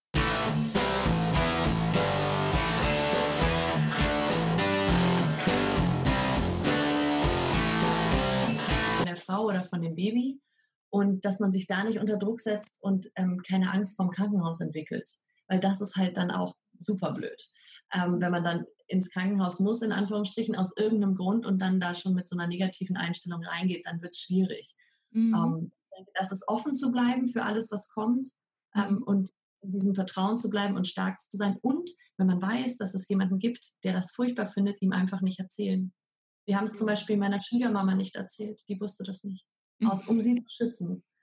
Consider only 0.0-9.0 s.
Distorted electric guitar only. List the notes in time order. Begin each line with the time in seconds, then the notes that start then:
0.15 A2 E3 A3
0.47 muted distorted electric guitar stroke
0.75 C3 G3 C4
1.05 A2 E3
1.34 E3 B3 E4
1.65 A2 E3
1.93 G2 D3 G3
2.52 A2 E3 A3
2.82 D3 A3 D4
3.40 E3 B3 E4
3.70 muted distorted electric guitar stroke
3.98 D3 A3 D4
4.28 A2 E3
4.58 G3 D4 G4
4.87 F2 C3 F3
5.18 muted distorted electric guitar stroke
5.47 G2 D3 G3
5.77 F2 C3
6.05 C3 G3 C4
6.35 F2 C3
6.64 D3 A3 D4
7.22 F2 C3 F3
7.51 A2 E3 A3
8.12 C3 G3 C4
8.40 muted distorted electric guitar stroke
8.68 A2 E3 A3
8.99 F2 C3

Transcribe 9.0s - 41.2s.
der Frau oder von dem Baby. Und dass man sich da nicht unter Druck setzt und ähm, keine Angst vom Krankenhaus entwickelt. Weil das ist halt dann auch super blöd. Ähm, wenn man dann ins Krankenhaus muss, in Anführungsstrichen, aus irgendeinem Grund und dann da schon mit so einer negativen Einstellung reingeht, dann wird es schwierig. Mhm. Ähm, das ist offen zu bleiben für alles, was kommt ähm, und in diesem Vertrauen zu bleiben und stark zu sein. Und wenn man weiß, dass es jemanden gibt, der das furchtbar findet, ihm einfach nicht erzählen. Wir haben es zum Beispiel meiner Schwiegermama nicht erzählt. Die wusste das nicht. Aus, um sie zu schützen.